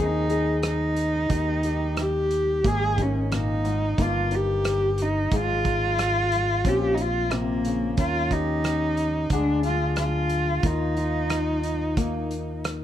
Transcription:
Already playing: D#2 D#3
0.00 C4 D#4 G#4
0.30 G#4, closed hi-hat
0.63 cross-stick, closed hi-hat
0.67 D#4
0.96 closed hi-hat
1.29 D#2 D#3 D#4 G4, kick, closed hi-hat
1.63 G4, closed hi-hat
1.97 cross-stick, closed hi-hat
2.01 G4
2.31 closed hi-hat
2.63 G#1 G#2 A#3 D#4 G#4, kick, closed hi-hat
2.98 C#4 D#4, kick, closed hi-hat
3.31 A#2, cross-stick, closed hi-hat
3.36 D#4
3.64 G#2, closed hi-hat
3.98 G1 G2 A#3 D#4, kick, closed hi-hat
4.02 F4
4.31 D#4, closed hi-hat
4.35 G4
4.65 cross-stick, closed hi-hat
4.98 closed hi-hat
5.02 D#4
5.31 G#1 G#2 G#3 D#4, kick, closed hi-hat
5.36 F4
5.65 D#4, kick, closed hi-hat
5.99 cross-stick, closed hi-hat
6.32 closed hi-hat
6.65 A#1 A#2 C4 C#4 F4 G4, kick, closed hi-hat
6.94 D#4, closed hi-hat
7.01 F4
7.31 C3 A#3, cross-stick, closed hi-hat
7.65 C#3, closed hi-hat
7.97 D#2 D#3 C#4 F4, kick, closed hi-hat
8.31 D#4 G4, kick, closed hi-hat
8.64 cross-stick, closed hi-hat
8.97 closed hi-hat
9.30 D2 D3 G#3 D4 G#4, kick, closed hi-hat
9.63 D4 F4, closed hi-hat
9.96 F4, cross-stick, closed hi-hat
10.29 closed hi-hat
10.60 D#2 F4, kick, closed hi-hat
10.64 D#3 D#4 F4
10.97 F4, closed hi-hat
11.30 cross-stick, closed hi-hat
11.63 closed hi-hat
11.97 A#3, kick, closed hi-hat
12.31 closed hi-hat
12.64 cross-stick, closed hi-hat

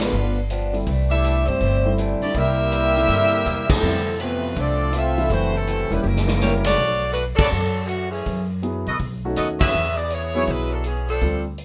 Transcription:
Already playing: A1
0.02 D3 F3 G3 B3 D4 F4 B4
0.13 G1 G2 F3 B3
0.17 D4
0.50 G2 F3 B3 D4, closed hi-hat
0.73 D3 G3 C4 E4, open hi-hat
0.87 C2 C3 E3 A3 D4, kick, open hi-hat
1.09 G3 A3 D4 E4 G4 A4 E5
1.24 C3 E3 A3 D4, closed hi-hat
1.46 G2 G3 A3 C4 E4 G4 C5, open hi-hat
1.61 G1 C3 E3 A3, kick, open hi-hat
1.65 D4
1.85 D3 G3 C4 E4
1.98 C3 E3 A3 D4, closed hi-hat
2.21 G3 A3 D4 E4 G4 D5, muted upright bass stroke, open hi-hat
2.33 C2 C3 G3 A#3 C4 E4, kick, open hi-hat
2.37 E4 G4 A#4 E5
2.71 C3 G3 A#3 E4, closed hi-hat
2.95 D3 G3 C4 E4, open hi-hat
3.08 G2 C3 G3 A#3 E4, kick, open hi-hat
3.45 E2 C3 G3 A#3 E4, closed hi-hat
3.68 C3 F3 A3 C4 E4 A4, kick, crash
3.81 F2 D3 E3 G3 A3 C4 E4
4.19 F2 C3 E3 F3 A3 B3 C4 E4 F4 B4, closed hi-hat
4.43 open hi-hat
4.55 C2 F2 E3 F3 A3 C4 D4 F4, kick, open hi-hat
4.60 C4 A4 D5
4.93 F2 E3 A3 C4 F4 A4, closed hi-hat
4.97 E5
5.17 E3 A3 D4 E4, open hi-hat
5.30 F#1 F#2 E3 A3 C4 E4 F#4 C5, kick, open hi-hat
5.53 C3 E3 F#3 A3 C4 E4 A4
5.67 F#2 E3 A3 C4, closed hi-hat
5.90 E1 G3 A#3 B3 C4 C#4 E4 B4, open hi-hat
6.01 F#1 C#3 E3 F#3 A#3 G4
6.06 G3 A#3 C#4 E4 G4 A#4
6.16 snare
6.28 snare
6.40 F#3 G3 A#3 C#4 E4 G4 C#5, snare
6.64 A3 F#4 C#5 D5, snare, ride
6.78 B1
7.12 A3 D4 F#4 B4, closed hi-hat
7.35 A1 F#3 C#4 D4 A4, kick, crash
7.39 A4 B4 C#5 D5
7.52 F#2
7.85 D3 A3 C#4 F#4, closed hi-hat
8.10 E3 A3 C#4 G#4, open hi-hat
8.26 F#2, kick, open hi-hat
8.62 F#3 B3 E4 G#4, closed hi-hat
8.86 A#1 F#4 A4 B4 D#5, open hi-hat
8.99 B1, kick, open hi-hat
9.25 A3 C#4 D#4 F#4
9.36 D#2 B3 F#4 A4 D#5, closed hi-hat
9.59 C#4 G#4 B4 E5, kick, crash
9.74 E2
9.97 B3 E4 G#4 D5
10.10 B3 E4 G#4 C#5, closed hi-hat
10.35 F#3 B3 E4 G#4 B4 C#5
10.47 B1 G#3 C#4 E4 B4, kick, open hi-hat
10.72 F#3 B3 D4 A4
10.84 E3 B3 C#4 G#4, closed hi-hat
11.09 F3 C4 D4 A4, open hi-hat
11.21 D2 G3 C4 F4 A4, kick, open hi-hat
11.58 closed hi-hat

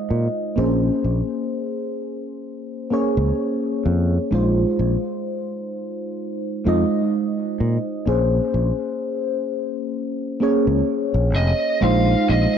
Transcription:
Already playing: G#3 D#4 F4 D#5
0.10 A#2
0.56 A#1 A#3 C#4 G#4 C5
1.04 A#1
2.90 A#3 C#4 G#4 C#5
3.17 C#2
3.86 F2
4.31 A#1 G#3 D#4 F4 C5
4.79 A#1
6.65 F2 G#3 D#4 F4 D#5
7.60 A#2
8.06 A#1 A#3 C#4 G#4 C5
8.54 A#1
10.40 A#3 C#4 G#4 C#5
10.67 C#2
11.14 A#1
11.35 F1 D#5
11.81 A#1 G#3 D#4 F4 C5 F5
12.29 A#1 D#5

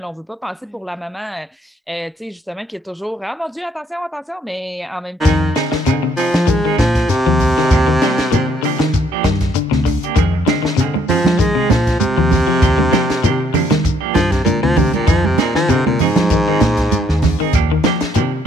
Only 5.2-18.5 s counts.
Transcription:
Already playing: D#3
5.25 F2 D#3 C4 D#4 G#4, kick, snare, closed hi-hat, shekere
5.43 muted clean electric guitar stroke
5.56 D3 C4 D#4 G#4, snare, closed hi-hat, shekere
5.72 D#3, muted fingered electric bass stroke, muted clean electric guitar stroke, snare
5.86 C3 D3 C4 D#4 G#4, closed hi-hat, shekere
6.03 C3, muted clean electric guitar stroke
6.17 F3 C4 D#4 G#4, open hi-hat, shekere
6.34 F3, muted clean electric guitar stroke, snare, closed hi-hat
6.47 D#3 G#3, muted clean electric guitar stroke, kick, closed hi-hat, shekere
6.65 D#3 C4 D#4 G#4
6.78 A#2 F3, kick, snare, closed hi-hat, shekere
6.95 kick, snare, closed hi-hat
7.09 C3, snare, closed hi-hat, shekere
7.26 D#2 F3, muted clean electric guitar stroke
7.40 muted clean electric guitar stroke, kick, open hi-hat, shekere
7.57 D#3 D#4 G#4, snare
7.71 D#2 F3 A#3 D4 G4, kick, closed hi-hat, shekere
7.87 D#3, muted clean electric guitar stroke
8.02 F3 G3 A#3 D4 G4, snare, closed hi-hat, shekere
8.18 muted fingered electric bass stroke, muted clean electric guitar stroke, snare, closed hi-hat
8.32 C3 D#3 F3 A#3 D4 G4, closed hi-hat, shekere
8.50 muted clean electric guitar stroke
8.63 D3 F3 A#3 D4 G4, open hi-hat, shekere
8.79 D#3, muted clean electric guitar stroke, snare, closed hi-hat
8.94 muted clean electric guitar stroke, kick, closed hi-hat, shekere
9.12 F3 A#3 D4 G4
9.24 G2 D#3, muted clean electric guitar stroke, kick, snare, closed hi-hat, shekere
9.41 kick, snare, closed hi-hat
9.55 D3, closed hi-hat, shekere
9.71 D2 C3, muted clean electric guitar stroke, snare
9.85 D3, muted clean electric guitar stroke, kick, open hi-hat, shekere
10.03 A#3 D4 G4, closed hi-hat
10.16 F2 D#3 G#3 C4 G#4, kick, closed hi-hat, shekere
10.35 muted clean electric guitar stroke
10.46 D3 D#3 G#3 C4, muted clean electric guitar stroke, snare, closed hi-hat, high conga, shekere
10.63 D#3, muted fingered electric bass stroke, muted clean electric guitar stroke, snare
10.77 C3 D3 D#3 G#3, closed hi-hat, shekere
10.81 C4 G#4
10.95 muted clean electric guitar stroke, high conga
11.08 D#3 F3 G#3 C4 G#4, open hi-hat, low conga, shekere
11.24 F3, snare, closed hi-hat, high conga
11.39 D#3 G#3, muted clean electric guitar stroke, kick, snare, closed hi-hat, shekere
11.55 C3 D#3 G#3 C4 G#4
11.70 A#2 F3, muted clean electric guitar stroke, kick, snare, closed hi-hat, high conga, shekere
11.87 kick, snare, closed hi-hat
12.00 C3, closed hi-hat, high conga, shekere
12.17 D#2 F3, muted clean electric guitar stroke
12.31 muted clean electric guitar stroke, kick, snare, open hi-hat, low conga, shekere
12.47 F3 G#3 C4 G#4
12.62 D#2 F3 A#3 D4 G4, kick, closed hi-hat, shekere
12.78 D3, muted clean electric guitar stroke, high conga
12.92 F3 A#3 D4 G4, snare, closed hi-hat, high conga, shekere
13.10 muted fingered electric bass stroke, muted clean electric guitar stroke, snare, closed hi-hat
13.23 C3 D#3 F3 A#3 D4 G4, closed hi-hat, shekere
13.40 muted clean electric guitar stroke
13.54 D3 F3 A#3 D4, muted clean electric guitar stroke, open hi-hat, low conga, shekere
13.70 D#3, muted clean electric guitar stroke, snare, closed hi-hat, high conga
13.84 muted clean electric guitar stroke, kick, closed hi-hat, shekere
14.00 F3 A#3 D4 G4
14.14 G2 D#3 F3, muted clean electric guitar stroke, kick, snare, closed hi-hat, high conga, shekere
14.31 C3, kick, snare, closed hi-hat
14.44 A#2 D3, closed hi-hat, high conga, shekere
14.63 D2 C3 F3, muted clean electric guitar stroke
14.76 C3 D3, muted clean electric guitar stroke, kick, open hi-hat, low conga, shekere
14.93 A#2 A#3 D4 G4, closed hi-hat, high conga
15.07 F2 D#3 F3 D#4 G#4, muted clean electric guitar stroke, kick, snare, closed hi-hat, shekere
15.24 C3, high conga
15.38 A#2 C4 D#4 G#4, snare, closed hi-hat, high conga, shekere
15.54 D#3 F3, muted fingered electric bass stroke, snare
15.69 C3 D3 F3 C4 D#4 G#4, closed hi-hat, shekere
15.86 A#2 C3, muted clean electric guitar stroke, high conga
15.99 G#2 F3 C4 D#4 G#4, open hi-hat, low conga, shekere
16.16 F3, muted clean electric guitar stroke, snare, closed hi-hat, high conga
16.30 D#3, muted clean electric guitar stroke, kick, closed hi-hat, shekere
16.48 D#3 F3 C4 D#4 G#4
16.61 A#2, muted clean electric guitar stroke, kick, snare, closed hi-hat, high conga, shekere
16.77 kick, snare, closed hi-hat
16.92 closed hi-hat, high conga, shekere
17.09 D#2, muted clean electric guitar stroke, snare
17.22 muted clean electric guitar stroke, kick, snare, open hi-hat, low conga, shekere
17.40 D#3 C4 D#4 G#4
17.53 D#2 F3 A#3 D4 G4, kick, closed hi-hat, shekere
17.72 D#3, muted clean electric guitar stroke
17.84 F3 A#3 D4 G4, snare, closed hi-hat, high conga, shekere
18.01 muted fingered electric bass stroke, muted clean electric guitar stroke, snare, closed hi-hat
18.14 C3 D#3 F3 A#3 D4 G4, closed hi-hat, shekere
18.32 muted clean electric guitar stroke

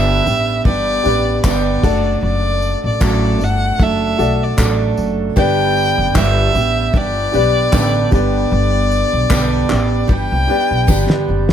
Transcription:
Already playing: G1 G2 D3 G3 B3 D4 G4 B4 D5 E5
0.25 A1 G3 B3 D4 G4, tambourine
0.65 G1 G3 B3 D4 G4 D5, kick
1.04 A1 B3 D4 G4 B4 D5, tambourine
1.08 G3
1.44 G1 G2 D3 G3 B3 D4 G4 D5, kick, clap, tambourine
1.83 F#1 F#3 A3 D4 F#4 A4 D5, kick, tambourine, crash
2.23 F#1 D5
2.62 tambourine
2.84 A1 D5
3.00 A1 F#3 A3 D4 A4, kick, clap, tambourine
3.39 G1 A3 D4 A4, tambourine
3.44 F#5
3.78 F#1 F#3 A3 D4 A4, kick
3.83 E5
4.17 B1 A3 D4 F#4 A4 D5, tambourine
4.43 D5
4.57 A1 F#3 A3 D4 A4, kick, clap, tambourine
4.97 F#1, tambourine
5.36 G1 G2 D3 G3 B3 D4 G4 B4 D5 G5, kick
5.77 tambourine
5.98 F#1
6.14 G1 G2 D3 G3 B3 D4 G4 E5, kick, clap, tambourine
6.53 A1 G3 B3 D4 G4, tambourine
6.93 G1 G3 B3 D4 G4 D5, kick
7.32 B1 G3 B3 D4 G4 B4 D5, tambourine
7.72 A1 G2 D3 G3 B3 D4 G4, kick, clap, tambourine
8.11 G1 G2 D3 G3 B3 D4 G4 B4 D5, kick, tambourine
8.52 G1
8.91 tambourine
9.13 B1
9.30 B1 G2 D3 G3 B3 D4 G4, kick, clap, tambourine
9.69 A1 G3 B3 D4 G4, clap, tambourine
10.08 G1 G3 B3 D4 G4, kick
10.13 G5
10.32 C2
10.48 G3 B3 D4 G4 B4 D5
10.71 B1
10.87 G1 D3 G3 B3 D4 G4, kick, tambourine
11.10 snare
11.28 F#1
11.49 snare

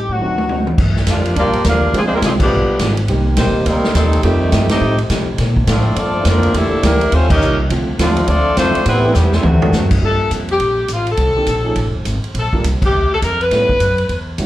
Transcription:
Already playing: A2 G3 C4 D#4 G4
0.09 A2 C3 F#3 F#4
0.20 D2 D3 D#3 F#3 C4 D4 D#4 F#4
0.38 high tom
0.49 D3 F#3 C4 D#4, high tom
0.67 mid tom
0.78 G2 F3 A#3 D4, kick, crash
0.96 snare
1.06 F2 G2 A#2 D3 F3 G3 A#3 D4 F4, kick, snare, hi-hat pedal, ride
1.25 ride
1.35 D2 G2 F3 G3 A#3 D4 F4 G4, kick, ride
1.39 G4 D5
1.45 A#1
1.53 G1, ride
1.64 D#2 G2 D3 F3 A#3 D4, kick, snare, hi-hat pedal, ride
1.68 G3 D4 F4 A#4
1.93 D2 C3 D3 F3 G#3 C4 D4 F4 G#4, kick, ride
1.97 F3 C4 D4 G#4
2.04 F3 G#3 C4 D4 F4 C5
2.13 G3 A#3 C4 E4 A#4
2.22 C2 C3 D3 F3 G#3 C4 D4 F4 G#4, kick, snare, hi-hat pedal, ride
2.40 B2 D3 F3 G3 B3 D4 G4, kick, crash
2.51 G1 G3 B3 F4 G#4
2.68 muted upright bass stroke
2.79 G#1 G3 B3 F4 G#4, kick, snare, hi-hat pedal, ride
2.97 ride
3.07 C2 C3 D#3 G3 A#3 C4 D#4 G4, kick, ride
3.36 A#1 C3 D#3 G3 A#3 C4 D#4 G4 C5, kick, snare, hi-hat pedal, ride
3.46 G1
3.56 D#1
3.64 D2 C3 D#3 G3 A#3 C4 D#4 A#4, kick, ride
3.84 snare
3.92 D#2 A#2 C3 D#3 G3 A3 A#3 C4 D#4 A4, kick, snare, hi-hat pedal, ride
3.96 D#4
4.13 ride
4.20 F2 C3 D#3 F3 G3 A3 C4 G4, kick, ride
4.24 D#3 G3 A3 C4 D#4 F4 G4
4.52 G2 F3 A3 D#4 G4, kick, snare, hi-hat pedal, ride
4.69 A3 C4 D#4 G4 A4 D#5, snare, ride
4.81 A2 F3 A3 D#4 G4
4.98 ride
5.10 C3 F3 A3 D#4 G4, kick, snare, hi-hat pedal, ride
5.38 A#2 A#3 D4 A4 C5, kick, snare, ride
5.56 kick
5.67 A2 D3 F3 A3 A#3 C4 D4 F4 A4 C5, kick, snare, hi-hat pedal, ride
5.96 G2 F3 A3 A#3 C4 D4 F4 A4 C5 D5, kick, ride
6.24 F2 D3 F3 A#3 C4 D4 A4 A#4 C5, kick, snare, hi-hat pedal, ride
6.43 ride
6.54 E2 A#2 D3 E3 G3 A3 A#3 D4 E4 G4 A4, kick, ride
6.72 muted upright bass stroke
6.83 D2 D3 E3 G3 A#3 D4 E4 G4 A#4, kick, snare, hi-hat pedal, ride
7.01 ride
7.12 D#2 D#3 G3 A3 C4 C#4 F4 C5, kick, ride
7.30 G3 A#3 C#4 D#4 G4 A#4 D#5, kick, crash
7.41 C2 D#3 G3 C#4 F4, hi-hat pedal
7.70 D2 D3 F3 A3 C4 F4, kick, ride
7.99 D#2 A2 C3 D3 F3 A3 C4 D4 F4, kick, snare, hi-hat pedal, ride
8.17 ride
8.28 D2 D3 F3 A3 C4 D4 F4 A4 D5, kick, ride
8.56 F2 D3 F3 A3 C4 D4 F4 C5, kick, snare, hi-hat pedal, ride
8.75 muted upright bass stroke, ride
8.84 A2 E3 G3 A3 B3 C4 E4, kick, ride
8.88 G4 B4
9.04 E3 A3 B3 C4 G4
9.14 E2 C3 E3 G3 A3 B3 C4 G4 B4, snare, hi-hat pedal
9.32 C3 E3 G3 A3 C4 E4 A4, snare
9.43 D2 A2 C3 D3 F#3 A3 C4 F#4, mid tom
9.48 F#4
9.62 F#3 A3 C4 D4 A4, floor tom
9.72 F#2 D3 A3 C4 F#4, snare, hi-hat pedal
9.91 kick, crash
10.02 G2 G3 A#3 D4 F4 A4, kick
10.31 F2, kick, hi-hat pedal, ride
10.49 G4, ride
10.60 A#1, kick, ride
10.88 A1, kick, hi-hat pedal, ride
10.94 F4
11.07 ride
11.11 A4
11.17 C2, kick, ride
11.35 D#3 A#3 C4 D4 G4, muted upright bass stroke
11.47 A#1, kick, hi-hat pedal, ride
11.65 F3 A3 C#4 D#4 G#4
11.76 A1, kick, ride
11.86 F1
11.95 D#1
12.05 G#1, kick, hi-hat pedal, ride
12.23 muted upright bass stroke, ride
12.34 A#1, kick, ride
12.39 A4
12.53 G3 A#3 D4 F4 A#4, muted upright bass stroke, kick
12.64 C2, kick, hi-hat pedal, ride
12.82 G4, kick, crash
12.93 D2
13.14 A4
13.22 F2 A#4, kick, hi-hat pedal, ride
13.41 B4, ride
13.51 A2 G3 B3 C#4 E4 A4, kick, snare, ride
13.69 muted upright bass stroke, kick
13.80 F#2, kick, hi-hat pedal, ride
13.98 ride
14.09 E2, kick, ride
14.38 C#2 G3 B3 C#4 E4 F#4, kick, hi-hat pedal, ride

